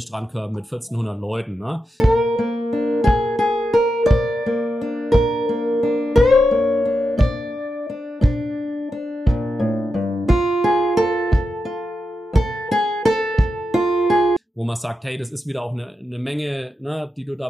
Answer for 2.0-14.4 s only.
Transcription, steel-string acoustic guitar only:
Already playing: A#3
2.00 A#2 A4
2.11 A#4
2.39 A#3
2.73 D4
3.04 A#2 G#4
3.39 G#4
3.74 A#4
4.06 D5
4.11 A#2
4.46 A#3
4.81 D4
5.12 A#2 A#4
5.49 A#3
5.83 D4
6.16 A#2 C#5
6.51 A#3
6.85 D4
7.18 A#2 D5
7.90 D4
8.21 A#2 D4
8.92 D4
9.26 A#2
9.59 A2
9.94 G2
10.28 F2 F4
10.64 G#4
10.97 A4
11.32 F2
11.65 F4
12.33 F2 A4
12.71 G#4
13.05 A4
13.38 F2
13.74 F4
14.10 G#4

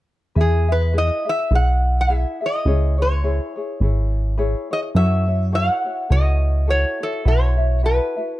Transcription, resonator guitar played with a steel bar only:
0.41 G#4
0.72 B4
0.98 D#5
1.29 E5
1.55 F#5
2.01 E5
2.46 D#5
3.02 C#5
4.73 D#5
4.96 E5
5.55 F#5
6.12 D#5
6.70 C#5
7.03 A4
7.28 C#5
7.86 B4

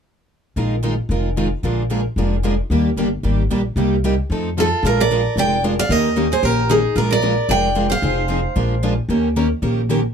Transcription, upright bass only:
0.56 A#1
1.09 F1
1.63 A#1
2.16 F1
2.70 D#2
2.97 G1
3.23 G#1
3.50 A#1
3.76 C2
4.30 F2
4.83 A#1
5.36 F1
5.89 D#2
6.43 A#1
6.96 A#1
7.49 F1
8.02 F1
8.56 A#1
9.09 D#2
9.62 A#1

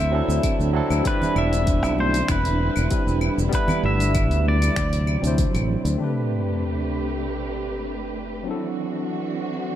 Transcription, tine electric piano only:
Already playing: F#3 C4 D4 E4 A4
0.11 F#3 C4 D4 E4 A4
0.73 F#3 C4 D4 E4 A4
1.02 G3 C4 D4
1.08 E4 D5
2.90 G3 C4 D4 E4 B4
3.49 G3 B3 D4
3.54 E4 B4
5.20 F#3 C4 D4
5.26 E4 C5
5.97 A3 C4 D4
6.02 G4 B4
8.43 F#3 C4 D4
8.49 E4 A4

